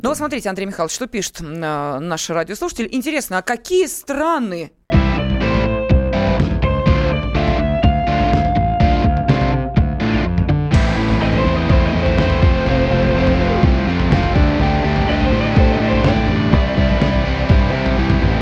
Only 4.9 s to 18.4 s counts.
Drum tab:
CC |----------------|----------------|----------------|x---------------|
SD |------------o---|------------o---|----o-----------|------------o---|
T2 |------------o-o-|------------o-o-|-------------oo-|------------o-o-|
FT |o--o-o--o--o-o--|o--o-o--o--o-o--|o--o-o--o--o-o--|o--o-o--o--o-o--|
BD |o-------o-------|o-------o-------|o-o-----o-------|o-------o-----o-|

CC |----------------|----------------|----------------|
SD |------------o---|------------o---|----o-----------|
T2 |------------o-o-|------------o-o-|-------------oo-|
FT |o--o-o--o--o-o--|o--o-o--o--o-o--|o--o-o--o--o-o--|
BD |--------o-----o-|--------o-------|o-o-----o-------|